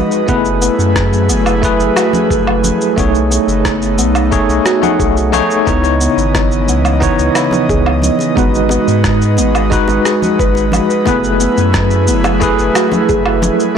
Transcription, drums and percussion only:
0.12 shaker soft
0.28 kick loud
0.28 shaker soft
0.45 shaker soft
0.62 shaker medium
0.79 shaker soft
0.96 kick loud
0.96 cross-stick medium
0.96 shaker soft
1.13 shaker soft
1.29 high conga medium
1.29 shaker medium
1.46 high conga medium
1.46 low woodblock medium
1.46 shaker soft
1.63 kick loud
1.63 shaker soft
1.80 shaker soft
1.97 cross-stick medium
1.97 low woodblock medium
1.97 shaker medium
2.13 low conga medium
2.13 shaker soft
2.30 kick loud
2.30 shaker soft
2.47 low woodblock medium
2.64 low conga medium
2.64 shaker medium
2.81 shaker soft
2.98 kick loud
2.98 shaker soft
3.15 shaker soft
3.32 shaker medium
3.48 shaker soft
3.65 kick loud
3.65 cross-stick medium
3.65 shaker soft
3.82 shaker soft
3.98 high conga medium
3.98 shaker medium
4.15 high conga medium
4.15 low woodblock medium
4.15 shaker soft
4.32 kick loud
4.32 shaker soft
4.49 shaker soft
4.66 cross-stick medium
4.66 shaker medium
4.83 low conga medium
4.83 shaker soft
5.00 kick loud
5.00 shaker soft
5.17 shaker soft
5.33 low conga medium
5.33 low woodblock medium
5.33 shaker medium
5.50 shaker soft
5.67 kick medium
5.67 shaker soft
5.84 high bongo soft
5.84 shaker soft
6.01 shaker medium
6.18 shaker soft
6.35 kick loud
6.35 cross-stick medium
6.35 high bongo medium
6.35 shaker soft
6.52 shaker soft
6.67 high conga medium
6.67 shaker medium
6.85 high conga medium
6.85 low woodblock medium
6.85 shaker soft
7.02 kick medium
7.02 high bongo soft
7.02 shaker soft
7.19 shaker soft
7.35 cross-stick medium
7.35 low woodblock medium
7.35 shaker medium
7.51 high bongo medium
7.51 low conga medium
7.51 shaker soft
7.69 kick loud
7.69 shaker soft
7.86 low woodblock medium
8.02 low conga medium
8.02 shaker medium
8.19 high bongo soft
8.19 shaker soft
8.37 kick loud
8.37 shaker soft
8.54 shaker soft
8.69 high bongo medium
8.69 shaker medium
8.88 shaker soft
9.04 kick loud
9.04 cross-stick medium
9.04 shaker soft
9.22 shaker soft
9.37 high bongo soft
9.37 high conga medium
9.37 shaker medium
9.54 high conga medium
9.54 low woodblock medium
9.54 shaker soft
9.72 kick loud
9.72 shaker soft
9.88 high bongo medium
9.88 shaker soft
10.05 cross-stick medium
10.05 shaker medium
10.22 low conga medium
10.22 shaker soft
10.39 kick loud
10.39 shaker soft
10.55 high bongo soft
10.55 shaker soft
10.72 low conga medium
10.72 low woodblock medium
10.72 shaker medium
10.90 shaker soft
11.06 kick medium
11.06 high bongo medium
11.06 shaker soft
11.24 shaker soft
11.40 shaker medium
11.57 shaker soft
11.73 kick medium
11.73 cross-stick medium
11.73 high bongo medium
11.73 shaker soft
11.91 shaker soft
12.07 high conga medium
12.07 shaker medium
12.23 high bongo medium
12.23 high conga medium
12.23 low woodblock medium
12.23 shaker soft
12.41 kick loud
12.41 shaker soft
12.59 shaker soft
12.75 cross-stick medium
12.75 low woodblock medium
12.75 shaker medium
12.92 high bongo medium
12.92 low conga medium
12.92 shaker soft
13.09 kick loud
13.09 shaker soft
13.26 low woodblock medium
13.42 high bongo medium
13.42 low conga medium
13.42 shaker medium
13.60 shaker soft

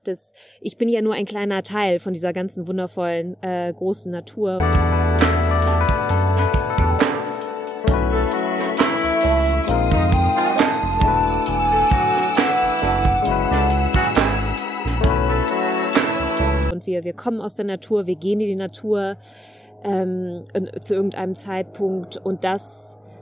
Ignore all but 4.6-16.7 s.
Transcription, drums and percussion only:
4.72 kick medium
4.72 closed hi-hat medium
5.18 snare loud
5.18 clap medium
5.18 closed hi-hat medium
5.62 snare soft
5.62 closed hi-hat medium
5.89 kick medium
6.09 closed hi-hat medium
6.36 snare soft
6.53 kick medium
6.53 closed hi-hat medium
6.78 kick medium
6.99 snare loud
6.99 clap medium
6.99 closed hi-hat medium
7.41 closed hi-hat medium
7.67 closed hi-hat soft
7.87 kick loud
7.87 closed hi-hat medium
8.31 closed hi-hat medium
8.59 snare soft
8.77 snare loud
8.77 clap medium
8.77 closed hi-hat medium
9.21 closed hi-hat medium
9.68 closed hi-hat medium
9.92 kick medium
10.12 kick medium
10.12 closed hi-hat medium
10.57 snare loud
10.57 clap loud
10.57 closed hi-hat medium
11.00 kick loud
11.00 closed hi-hat medium
11.46 closed hi-hat medium
11.89 kick loud
11.89 closed hi-hat medium
12.14 snare soft
12.14 closed hi-hat soft
12.35 snare loud
12.35 clap medium
12.35 closed hi-hat medium
12.79 snare soft
12.79 closed hi-hat medium
13.04 kick medium
13.04 closed hi-hat soft
13.25 closed hi-hat medium
13.52 snare soft
13.70 closed hi-hat medium
13.93 kick medium
13.93 closed hi-hat soft
14.15 snare loud
14.15 clap loud
14.15 closed hi-hat medium
14.57 closed hi-hat medium
14.86 snare soft
15.04 kick loud
15.04 closed hi-hat medium
15.48 closed hi-hat medium
15.93 snare loud
15.93 clap medium
15.93 closed hi-hat medium
16.37 closed hi-hat medium
16.62 closed hi-hat soft

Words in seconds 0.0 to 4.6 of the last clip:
Das, ich bin ja nur ein kleiner Teil von dieser ganzen wundervollen äh, großen Natur